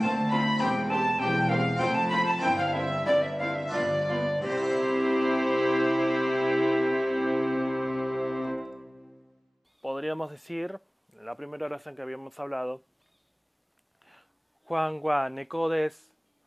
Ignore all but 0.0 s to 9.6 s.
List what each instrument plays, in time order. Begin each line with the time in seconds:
0.00 harpsichord D2 A3 F4 C5, double bass section D2, cello section D2, viola section C4, violin section F4 A5, recorder A5
0.31 viola section C4, violin section F4 B5, recorder B5
0.57 double bass section E1, harpsichord C4 G4 C5, viola section C4, recorder G5, violin section G5
0.61 harpsichord E2, cello section E2, violin section G4
0.89 viola section C4, violin section G4 A5, recorder A5
1.19 double bass section E1, harpsichord E2, cello section E2, viola section C4, violin section G4 G5, recorder G5
1.49 viola section C4, violin section G4 F5, recorder F5
1.76 harpsichord C4 F4 C5, recorder G5, violin section G5
1.81 double bass section F1, cello section F2, harpsichord F2, viola section C4, violin section F4
1.94 recorder A5, violin section A5
2.09 viola section C4, violin section F4 B5, recorder B5
2.26 recorder A5, violin section A5
2.38 harpsichord C4 E4 C5, recorder G5, violin section G5
2.43 double bass section G1, cello section G2, harpsichord G2, viola section C4, violin section E4
2.58 recorder F5, violin section F5
2.73 viola section C4, violin section E4 E5, recorder E5
3.06 double bass section G1, harpsichord G2, cello section G2, viola section C4, violin section E4 D5, recorder D5
3.22 violin section E5, recorder E5
3.38 viola section C4, violin section E4 F5, recorder F5
3.55 recorder E5, violin section E5
3.68 harpsichord D4 F4 B4
3.72 double bass section G1, harpsichord G2, cello section G2, viola section B3, violin section F4 D5, recorder D5
4.08 viola section B3, violin section F4
4.42 double bass section C2, harpsichord C3, cello section C3, viola section C4, violin section E4 C5, recorder G4
4.49 harpsichord C4
4.56 harpsichord E4
4.63 harpsichord G4
4.70 harpsichord E5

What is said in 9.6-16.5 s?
podríamos decir, en la primera oración que habíamos hablado, Juan Juan Necodes